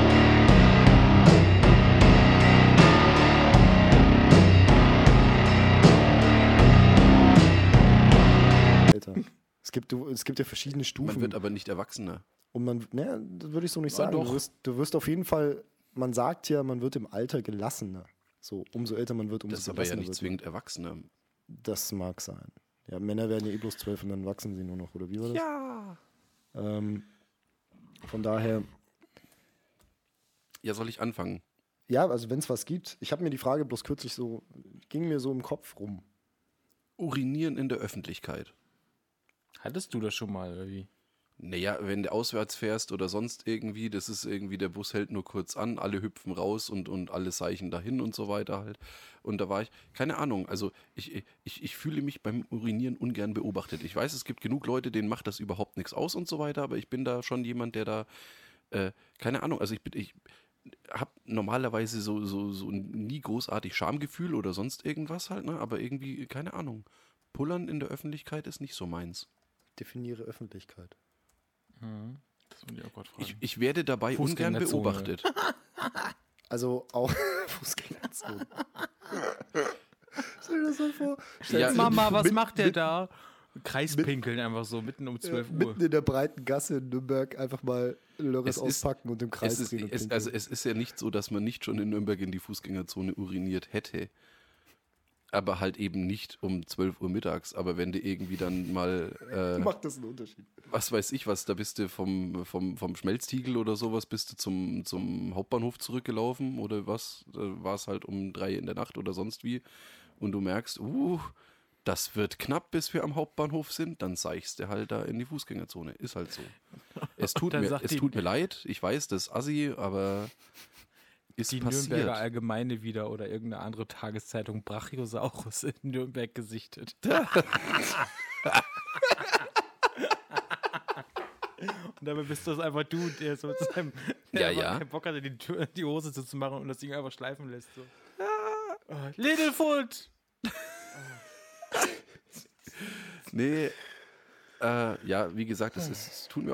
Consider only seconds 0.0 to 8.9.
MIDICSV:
0, 0, Header, 1, 4, 480
1, 0, Start_track
1, 0, Tempo, 763359
1, 1266, Time_signature, 4, 2, 24, 8
1, 5608, End_track
2, 0, Start_track
2, 0, Title_t, "Distorted electric guitar"
2, 0, Program_c, 0, 30
2, 0, Note_on_c, 0, 38, 85
2, 0, Note_on_c, 0, 45, 91
2, 0, Note_on_c, 0, 50, 104
2, 298, Note_off_c, 0, 38, 0
2, 300, Note_off_c, 0, 45, 0
2, 301, Note_off_c, 0, 50, 0
2, 303, Note_on_c, 0, 35, 88
2, 306, Note_on_c, 0, 42, 102
2, 309, Note_on_c, 0, 47, 102
2, 537, Note_off_c, 0, 35, 0
2, 539, Note_off_c, 0, 42, 0
2, 540, Note_off_c, 0, 47, 0
2, 541, Note_on_c, 0, 36, 92
2, 542, Note_on_c, 0, 43, 94
2, 542, Note_on_c, 0, 48, 96
2, 776, Note_off_c, 0, 36, 0
2, 777, Note_off_c, 0, 43, 0
2, 777, Note_off_c, 0, 48, 0
2, 781, Note_on_c, 0, 35, 69
2, 783, Note_on_c, 0, 42, 80
2, 976, Note_off_c, 0, 35, 0
2, 977, Note_off_c, 0, 42, 0
2, 1020, Note_on_c, 0, 35, 91
2, 1021, Note_on_c, 0, 42, 99
2, 1025, Note_on_c, 0, 47, 104
2, 1252, Note_off_c, 0, 35, 0
2, 1253, Note_off_c, 0, 42, 0
2, 1256, Note_off_c, 0, 47, 0
2, 1260, Note_on_c, 0, 35, 103
2, 1261, Note_on_c, 0, 42, 115
2, 1264, Note_on_c, 0, 47, 112
2, 1742, Note_off_c, 0, 35, 0
2, 1742, Note_on_c, 0, 38, 98
2, 1746, Note_off_c, 0, 42, 0
2, 1746, Note_on_c, 0, 45, 102
2, 1749, Note_off_c, 0, 47, 0
2, 1749, Note_on_c, 0, 50, 102
2, 2216, Note_off_c, 0, 38, 0
2, 2218, Note_on_c, 0, 35, 91
2, 2219, Note_off_c, 0, 45, 0
2, 2220, Note_off_c, 0, 50, 0
2, 2222, Note_on_c, 0, 42, 101
2, 2223, Note_on_c, 0, 47, 114
2, 2453, Note_off_c, 0, 35, 0
2, 2456, Note_on_c, 0, 36, 87
2, 2457, Note_off_c, 0, 42, 0
2, 2457, Note_off_c, 0, 47, 0
2, 2464, Note_on_c, 0, 43, 90
2, 2465, Note_on_c, 0, 48, 112
2, 2694, Note_off_c, 0, 36, 0
2, 2697, Note_off_c, 0, 43, 0
2, 2698, Note_off_c, 0, 48, 0
2, 2700, Note_on_c, 0, 35, 63
2, 2703, Note_on_c, 0, 42, 83
2, 2895, Note_off_c, 0, 35, 0
2, 2896, Note_off_c, 0, 42, 0
2, 2939, Note_on_c, 0, 35, 88
2, 2941, Note_on_c, 0, 47, 111
2, 2944, Note_on_c, 0, 42, 101
2, 3175, Note_off_c, 0, 35, 0
2, 3176, Note_off_c, 0, 47, 0
2, 3177, Note_off_c, 0, 42, 0
2, 3182, Note_on_c, 0, 35, 107
2, 3184, Note_on_c, 0, 42, 111
2, 3187, Note_on_c, 0, 47, 121
2, 3656, Note_off_c, 0, 35, 0
2, 3657, Note_off_c, 0, 42, 0
2, 3659, Note_off_c, 0, 47, 0
2, 3661, Note_on_c, 0, 45, 91
2, 3662, Note_on_c, 0, 38, 102
2, 3663, Note_on_c, 0, 50, 101
2, 4136, Note_off_c, 0, 38, 0
2, 4136, Note_off_c, 0, 45, 0
2, 4136, Note_off_c, 0, 50, 0
2, 4140, Note_on_c, 0, 35, 98
2, 4146, Note_on_c, 0, 42, 106
2, 4146, Note_on_c, 0, 47, 117
2, 4375, Note_off_c, 0, 35, 0
2, 4378, Note_off_c, 0, 42, 0
2, 4378, Note_off_c, 0, 47, 0
2, 4381, Note_on_c, 0, 36, 90
2, 4385, Note_on_c, 0, 43, 100
2, 4388, Note_on_c, 0, 48, 110
2, 4616, Note_off_c, 0, 36, 0
2, 4617, Note_off_c, 0, 43, 0
2, 4619, Note_off_c, 0, 48, 0
2, 4626, Note_on_c, 0, 35, 66
2, 4628, Note_on_c, 0, 42, 80
2, 4817, Note_off_c, 0, 35, 0
2, 4818, Note_off_c, 0, 42, 0
2, 4865, Note_on_c, 0, 35, 94
2, 4867, Note_on_c, 0, 42, 110
2, 4869, Note_on_c, 0, 47, 102
2, 5097, Note_off_c, 0, 35, 0
2, 5098, Note_off_c, 0, 42, 0
2, 5100, Note_off_c, 0, 47, 0
2, 5105, Note_on_c, 0, 35, 96
2, 5109, Note_on_c, 0, 47, 118
2, 5112, Note_on_c, 0, 42, 109
2, 5577, Note_off_c, 0, 35, 0
2, 5579, Note_off_c, 0, 47, 0
2, 5580, Note_off_c, 0, 42, 0
2, 5584, Note_on_c, 0, 38, 91
2, 5587, Note_on_c, 0, 45, 92
2, 5588, Note_on_c, 0, 50, 91
2, 5608, Note_off_c, 0, 38, 0
2, 5608, Note_off_c, 0, 45, 0
2, 5608, Note_off_c, 0, 50, 0
2, 5608, End_track
3, 0, Start_track
3, 0, Title_t, "Fingered electric bass"
3, 0, Program_c, 1, 33
3, 0, Note_on_c, 1, 26, 101
3, 280, Note_off_c, 1, 26, 0
3, 305, Note_on_c, 1, 23, 95
3, 529, Note_off_c, 1, 23, 0
3, 547, Note_on_c, 1, 24, 92
3, 770, Note_off_c, 1, 24, 0
3, 783, Note_on_c, 1, 23, 80
3, 1008, Note_off_c, 1, 23, 0
3, 1026, Note_on_c, 1, 23, 97
3, 1249, Note_off_c, 1, 23, 0
3, 1266, Note_on_c, 1, 23, 89
3, 1721, Note_off_c, 1, 23, 0
3, 1745, Note_on_c, 1, 26, 102
3, 2200, Note_off_c, 1, 26, 0
3, 2225, Note_on_c, 1, 23, 101
3, 2449, Note_off_c, 1, 23, 0
3, 2466, Note_on_c, 1, 24, 100
3, 2689, Note_off_c, 1, 24, 0
3, 2708, Note_on_c, 1, 23, 78
3, 2930, Note_off_c, 1, 23, 0
3, 2944, Note_on_c, 1, 23, 91
3, 3168, Note_off_c, 1, 23, 0
3, 3185, Note_on_c, 1, 23, 98
3, 3640, Note_off_c, 1, 23, 0
3, 3672, Note_on_c, 1, 26, 101
3, 4123, Note_off_c, 1, 26, 0
3, 4145, Note_on_c, 1, 23, 95
3, 4368, Note_off_c, 1, 23, 0
3, 4386, Note_on_c, 1, 24, 97
3, 4609, Note_off_c, 1, 24, 0
3, 4627, Note_on_c, 1, 23, 76
3, 4849, Note_off_c, 1, 23, 0
3, 4865, Note_on_c, 1, 23, 92
3, 5088, Note_off_c, 1, 23, 0
3, 5105, Note_on_c, 1, 23, 95
3, 5559, Note_off_c, 1, 23, 0
3, 5582, Note_on_c, 1, 26, 99
3, 5608, Note_off_c, 1, 26, 0
3, 5608, End_track
4, 0, Start_track
4, 0, Title_t, "Drums"
4, 62, Note_on_c, 9, 49, 63
4, 125, Note_off_c, 9, 49, 0
4, 305, Note_on_c, 9, 36, 105
4, 308, Note_on_c, 9, 49, 79
4, 368, Note_off_c, 9, 36, 0
4, 371, Note_off_c, 9, 49, 0
4, 545, Note_on_c, 9, 36, 102
4, 545, Note_on_c, 9, 49, 61
4, 608, Note_off_c, 9, 36, 0
4, 608, Note_off_c, 9, 49, 0
4, 791, Note_on_c, 9, 49, 86
4, 798, Note_on_c, 9, 38, 120
4, 853, Note_off_c, 9, 49, 0
4, 860, Note_off_c, 9, 38, 0
4, 1026, Note_on_c, 9, 36, 101
4, 1029, Note_on_c, 9, 49, 67
4, 1089, Note_off_c, 9, 36, 0
4, 1092, Note_off_c, 9, 49, 0
4, 1262, Note_on_c, 9, 49, 87
4, 1266, Note_on_c, 9, 36, 104
4, 1325, Note_off_c, 9, 49, 0
4, 1328, Note_off_c, 9, 36, 0
4, 1510, Note_on_c, 9, 49, 68
4, 1573, Note_off_c, 9, 49, 0
4, 1746, Note_on_c, 9, 49, 93
4, 1753, Note_on_c, 9, 38, 112
4, 1809, Note_off_c, 9, 49, 0
4, 1816, Note_off_c, 9, 38, 0
4, 1988, Note_on_c, 9, 49, 71
4, 2051, Note_off_c, 9, 49, 0
4, 2223, Note_on_c, 9, 49, 83
4, 2225, Note_on_c, 9, 36, 100
4, 2286, Note_off_c, 9, 49, 0
4, 2288, Note_off_c, 9, 36, 0
4, 2466, Note_on_c, 9, 36, 103
4, 2469, Note_on_c, 9, 49, 61
4, 2529, Note_off_c, 9, 36, 0
4, 2532, Note_off_c, 9, 49, 0
4, 2709, Note_on_c, 9, 49, 92
4, 2716, Note_on_c, 9, 38, 120
4, 2772, Note_off_c, 9, 49, 0
4, 2778, Note_off_c, 9, 38, 0
4, 2946, Note_on_c, 9, 36, 99
4, 2948, Note_on_c, 9, 49, 61
4, 3009, Note_off_c, 9, 36, 0
4, 3011, Note_off_c, 9, 49, 0
4, 3185, Note_on_c, 9, 36, 115
4, 3189, Note_on_c, 9, 49, 84
4, 3248, Note_off_c, 9, 36, 0
4, 3252, Note_off_c, 9, 49, 0
4, 3431, Note_on_c, 9, 49, 62
4, 3494, Note_off_c, 9, 49, 0
4, 3664, Note_on_c, 9, 49, 80
4, 3671, Note_on_c, 9, 38, 117
4, 3727, Note_off_c, 9, 49, 0
4, 3734, Note_off_c, 9, 38, 0
4, 3908, Note_on_c, 9, 49, 64
4, 3971, Note_off_c, 9, 49, 0
4, 4143, Note_on_c, 9, 36, 106
4, 4147, Note_on_c, 9, 49, 80
4, 4206, Note_off_c, 9, 36, 0
4, 4209, Note_off_c, 9, 49, 0
4, 4385, Note_on_c, 9, 36, 103
4, 4388, Note_on_c, 9, 49, 63
4, 4395, Note_on_c, 9, 38, 34
4, 4447, Note_off_c, 9, 36, 0
4, 4451, Note_off_c, 9, 49, 0
4, 4458, Note_off_c, 9, 38, 0
4, 4625, Note_on_c, 9, 49, 90
4, 4632, Note_on_c, 9, 38, 123
4, 4688, Note_off_c, 9, 49, 0
4, 4695, Note_off_c, 9, 38, 0
4, 4864, Note_on_c, 9, 36, 97
4, 4866, Note_on_c, 9, 49, 59
4, 4927, Note_off_c, 9, 36, 0
4, 4929, Note_off_c, 9, 49, 0
4, 5104, Note_on_c, 9, 36, 110
4, 5108, Note_on_c, 9, 49, 85
4, 5167, Note_off_c, 9, 36, 0
4, 5171, Note_off_c, 9, 49, 0
4, 5348, Note_on_c, 9, 49, 65
4, 5411, Note_off_c, 9, 49, 0
4, 5582, Note_on_c, 9, 49, 90
4, 5589, Note_on_c, 9, 38, 124
4, 5608, Note_off_c, 9, 38, 0
4, 5608, Note_off_c, 9, 49, 0
4, 5608, End_track
0, 0, End_of_file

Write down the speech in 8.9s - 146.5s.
älter. es, gibt, du, es gibt ja verschiedene Stufen. Man wird aber nicht erwachsener. Und man, naja, das würde ich so nicht Ja, sagen. doch. Du, wirst, du wirst auf jeden Fall, man sagt ja, man wird im Alter gelassener. So, umso älter man wird, umso Das ist aber ja gelassener nicht wird zwingend erwachsener. Das mag sein. Ja, Männer werden ja eh bloß zwölf und dann wachsen sie nur noch, oder wie war das? Ja. Ähm, von daher, Ja, soll ich anfangen? ja, also wenn es was gibt, ich habe mir die Frage bloß kürzlich so, ging mir so im Kopf rum. Urinieren in der Öffentlichkeit. Hattest du das schon mal, oder wie? Naja, wenn du auswärts fährst oder sonst irgendwie, das ist irgendwie, der Bus hält nur kurz an, alle hüpfen raus und, und alle seichen dahin und so weiter halt. Und da war ich, keine Ahnung, also ich, ich, ich fühle mich beim Urinieren ungern beobachtet. Ich weiß, es gibt genug Leute, denen macht das überhaupt nichts aus und so weiter, aber ich bin da schon jemand, der da, äh, keine Ahnung, also ich bin, ich habe normalerweise so, so, so nie großartig Schamgefühl oder sonst irgendwas halt, ne, aber irgendwie, keine Ahnung. Pullern in der Öffentlichkeit ist nicht so meins. Definiere Öffentlichkeit. Das wollte ich auch gerade fragen. Ich, ich werde dabei ungern beobachtet. Also auch Fußgängerzone. Stell dir das mal vor. Stell Ja, dir Mama, was mit- macht der mit- da? Kreispinkeln einfach so, mitten um 12 Ja, Uhr. Mitten in der breiten Gasse in Nürnberg einfach mal Lörres ist- auspacken und im Kreis Es ist, drehen und es, pinkeln. also es ist ja nicht so, dass man nicht schon in Nürnberg in die Fußgängerzone uriniert hätte. Aber halt eben nicht um 12 Uhr mittags. Aber wenn du irgendwie dann mal, äh, Macht das einen Unterschied? was weiß ich was, da bist du vom, vom, vom Schmelztiegel oder sowas, bist du zum, zum Hauptbahnhof zurückgelaufen oder was, da war es halt um drei in der Nacht oder sonst wie. Und du merkst, uh, das wird knapp, bis wir am Hauptbahnhof sind, dann seichst du halt da in die Fußgängerzone. Ist halt so. Es tut, mir, es tut mir leid, ich weiß, das ist assi, aber ist Die passiert. Nürnberger Allgemeine wieder oder irgendeine andere Tageszeitung Brachiosaurus in Nürnberg gesichtet. Und dabei bist das einfach du, der so mit seinem der Ja, einfach ja. keinen Bock hatte, die, Tür, die Hose zuzumachen und das Ding einfach schleifen lässt. So. Oh, Littlefoot! Nee, äh, ja, wie gesagt, es, ist, es tut mir